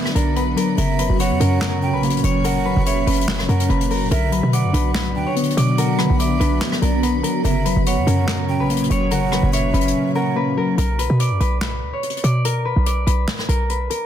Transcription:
Already playing: D3 F#3 B3 D4 F#4 B4 D5 E5
0.06 cross-stick
0.15 B1 D4 A#4 D5, closed hi-hat
0.36 B3 B4, closed hi-hat
0.56 F#3 A#4, closed hi-hat
0.78 F#1 A#2 C#3 A#4 E5, closed hi-hat
0.98 F#3 B4, closed hi-hat
1.10 F#1
1.20 C#5 F#5, closed hi-hat
1.31 F#2
1.40 F#2 C#4 A#4, closed hi-hat
1.61 A#4, snare, clap, closed hi-hat
1.82 C#4 G5
1.93 A#1 B4
2.03 A#3, closed hi-hat
2.10 closed hi-hat
2.17 closed hi-hat
2.24 F#1 F#3 C#5, closed hi-hat
2.44 C#3 A#4 F#5, closed hi-hat
2.65 F#3 B4
2.76 F#1
2.86 C#5 E5, closed hi-hat
3.07 F#1 C#4 B4, closed hi-hat, open hi-hat
3.14 closed hi-hat
3.21 closed hi-hat
3.28 snare, clap
3.39 cross-stick
3.49 F#2 C#4 A#4 F#5, closed hi-hat
3.60 closed hi-hat
3.69 F#1 A#3 B4, closed hi-hat
3.81 closed hi-hat
3.90 F#3 A#4, open hi-hat
4.11 B1 D3 B3 F#4 A#4 E5, closed hi-hat
4.32 F#3 B4, closed hi-hat
4.43 B2
4.53 D5 F#5, closed hi-hat
4.64 F#2
4.73 B1 D4 B4, closed hi-hat
4.95 snare, clap, closed hi-hat
5.15 D2 D4 G5
5.26 C#5
5.36 B3, closed hi-hat
5.43 closed hi-hat
5.50 closed hi-hat
5.57 B2 F#3 D5, closed hi-hat
5.78 D3 A#4 F#5, closed hi-hat
5.98 F#3 B4, cross-stick
6.10 B1
6.20 D5 E5, closed hi-hat
6.40 B1 D4 B4, closed hi-hat
6.61 snare, clap, closed hi-hat
6.72 cross-stick
6.82 B1 D4 A#4 D5, closed hi-hat
7.03 B3 B4, closed hi-hat
7.23 F#3 A#4, closed hi-hat
7.44 F#1 A#2 C#3 A#4 E5, closed hi-hat
7.65 F#3 B4, closed hi-hat
7.76 F#1
7.86 C#5 F#5, closed hi-hat
7.97 F#2
8.07 F#2 C#4 A#4, closed hi-hat
8.28 A#4, snare, clap, closed hi-hat
8.49 C#4 G5
8.60 A#1 B4
8.70 A#3, closed hi-hat
8.77 closed hi-hat
8.83 closed hi-hat
8.90 F#1 F#3 C#5, closed hi-hat
9.11 C#3 A#4 F#5, closed hi-hat
9.32 F#3 B4, cross-stick
9.43 F#1
9.53 C#5 E5, closed hi-hat
9.74 F#1 C#4 B4, closed hi-hat
9.81 closed hi-hat
9.88 closed hi-hat
10.15 C#4 A#4 F#5
10.35 A#3 B4
10.57 F#3 A#4
10.78 B1 A#4, closed hi-hat
10.99 B4, closed hi-hat
11.10 B2
11.20 D5, closed hi-hat
11.31 F#2
11.40 B1 B4, closed hi-hat
11.61 B4, snare, clap, closed hi-hat
11.82 D2
11.93 C#5
12.03 closed hi-hat
12.10 closed hi-hat
12.17 closed hi-hat
12.24 B2 D5, closed hi-hat
12.45 A#4, closed hi-hat
12.65 B4
12.76 B1
12.86 D5, closed hi-hat
13.06 B1 B4, closed hi-hat
13.28 snare, clap, closed hi-hat
13.39 cross-stick
13.48 B1 A#4, closed hi-hat
13.70 B4, closed hi-hat
13.90 A#4, closed hi-hat

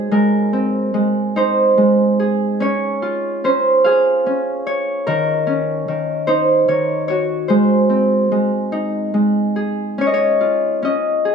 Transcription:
Already playing: G#3 D#4 G#4 C5
0.11 G#3 A#4
0.53 C4
0.94 G#3
1.36 D#4 C5
1.78 G#3
2.20 G#4
2.60 C#4 C#5
3.02 F4
3.44 C#4 C5
3.84 G#4 F5
4.26 C#4
4.67 C#5
5.07 D#3 A#4
5.47 C#4
5.88 D#3
6.27 D#4 C5
6.68 D#3 C#5
7.08 F#4 C#5
7.48 G#3 C5
7.89 C4
8.32 G#3
8.72 D#4
9.14 G#3
9.56 G#4
9.98 C#4 C#5
10.07 D#5
10.14 C#5
10.41 F4
10.82 C#4 D#5
11.25 G#4

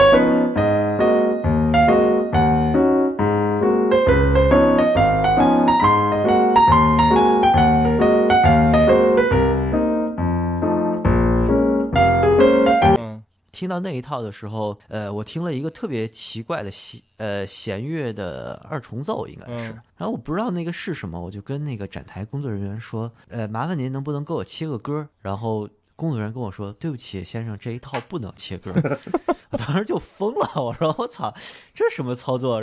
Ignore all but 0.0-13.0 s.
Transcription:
0.00 C#5
0.12 F3 B3 C#4 D#4 B4
0.56 G#2 D#5
0.99 G#3 A#3 C4 F#4 D#5
1.44 D#2
1.74 F5
1.88 G#3 A#3 C4 F#4 D#5
2.33 D#2 F#5
2.74 C#4 D#4 F#4
3.19 G#2
3.61 G#3 A#3 C4 F#4
3.91 C5
4.06 C#2 B4
4.35 C5
4.50 F3 B3 C#4 D#4 C#5
4.78 D#5
4.95 G#1 F5
5.24 F#5
5.37 F3 B3 C#4 D#4 G#5
5.68 A#5
5.80 G#2 B5
5.84 C6
6.12 D#5
6.24 G#3 A#3 C4 F#4
6.28 F#5
6.56 A#5
6.68 D#2
6.72 C6
6.99 A#5
7.10 G#3 A#3 C4 F#4
7.16 G#5
7.43 G5
7.54 D#2 F#5
7.85 A#4
7.99 G#3 A#3 C4 F#4 D#5
8.30 F#5
8.44 D#2 F5
8.74 D#5
8.87 G#3 A#3 C4 F#4 C5
9.17 B4
9.31 C2 A#4
9.72 A#3 C4 D#4
10.18 F2
10.62 F3 A3 D#4
11.05 A#1
11.49 G#3 A#3 C#4
11.93 F1 F5
12.23 G#4
12.38 G#3 A#3 C#4 C5
12.66 F5
12.82 D#2 G3 G5

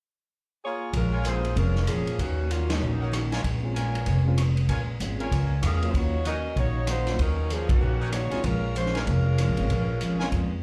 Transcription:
0.65 A#3 F4 G#4 C#5
0.93 A#1 A#2 F3 G#3 C#4 F4 A#4, kick, ride
1.12 F4 A#4 C#5 G#5
1.24 A#2 F3 G#3 A#3 C#4 F4 G#4 C5, hi-hat pedal, ride
1.45 ride
1.56 F1 A#2 F3 G#3 C4 C#4 F4 A#4, kick, ride
1.75 snare
1.86 A#2 F3 G#3 A#3 C#4 G#4, cross-stick, hi-hat pedal, ride
2.07 ride
2.19 D#2 D#3 A#3 C#4 F#4, kick, ride
2.51 D#3 F#3 A#3 C#4 F4 F#4, hi-hat pedal, ride
2.70 F#3 A#3 C#4 D#4, snare, ride
2.81 A#1 D#3 A#3 C#4 F#4
3.01 D#4 A#4 C#5 F#5
3.12 D#3 A#3 C#4 F#4, cross-stick, hi-hat pedal, ride
3.32 F4 A#4 C#5 G#5, snare, ride
3.44 A#1 A#2 G#3 C#4 F4, kick, ride
3.63 G#3 C4 C#4 F4
3.74 A#2 G#3 C#4 F4 A#4 C#5 G#5, hi-hat pedal, ride
3.78 F4
3.95 ride
4.06 F1 A#2 G#3, kick, ride
4.10 C#4 F4
4.26 G#3 C4 C#4 F4
4.37 A#2 G#3 C#4 F4, cross-stick, hi-hat pedal, ride
4.57 ride
4.69 A#1 A#2 G#3 C#4 F4 A#4 C#5 G#5, kick, ride
5.00 G#1 A#2 G#3 C#4 F4, hi-hat pedal, ride
5.18 G#3 C4 C#4 F4 A#4 C#5 G#5, ride
5.32 C#2 A#2 G#3 C#4 F4, kick, ride
5.62 E2 A#2 G#3 C#4 F4 G#4 A#4 F5, cross-stick, hi-hat pedal, ride
5.82 F#3 A#3 C#4 F4, ride
5.91 D#2 D#3 C5, kick, ride
5.95 A#3 C#4 D#4 F#4 C#5
6.24 D#3 A#3 C#4 D#4 F#4 A#4 C#5 D#5 F#5, hi-hat pedal, ride
6.56 A#1 D#3 A#3 C#4 D#4 F#4 C#5, kick, ride
6.87 D#3 A#3 C#4 D#4 F#4 C5, cross-stick, hi-hat pedal, ride
7.06 F#3 A#3 C#4 F4, snare, ride
7.19 D#2 D#3 F#3 A#3 C#4 D#4 F#4 A#4, kick, ride
7.50 D#3 F3 A#3 C#4 F#4 G#4, hi-hat pedal, ride
7.69 D#3 A#3 C#4 F#4, kick, ride
7.81 A#1 D#3 A#3 C#4 F#4
8.00 D#4 A#4 C#5 F#5
8.12 D#3 A#3 C#4 D#4 F#4 C#5, cross-stick, hi-hat pedal, ride
8.31 G#3 C4 C#4 F4 A#4 C#5 G#5, muted upright bass stroke, ride
8.43 A#1 A#2 F3 G#3 C#4 F4 A#4, kick, ride
8.75 A#2 F3 G#3 C#4 F4 C5, hi-hat pedal, ride
8.86 snare
8.94 G#3 C#4 F4 A#4 C#5 G#5, snare, ride
9.07 F1 A#2 F3 G#3 C#4, kick, ride
9.38 A#2 F3 G#3 C#4, cross-stick, hi-hat pedal, ride
9.48 A#1
9.57 G#1 G#3 C4 C#4 F4, ride
9.69 A#1 A#2 F3 G#3 C#4, kick, ride
10.01 G#1 A#2 F3 G#3 C#4, hi-hat pedal, ride
10.20 G#3 C4 C#4 F4 A#4 C#5 G#5, snare
10.32 F2 A#2 F3 G#3 C#4, kick, ride

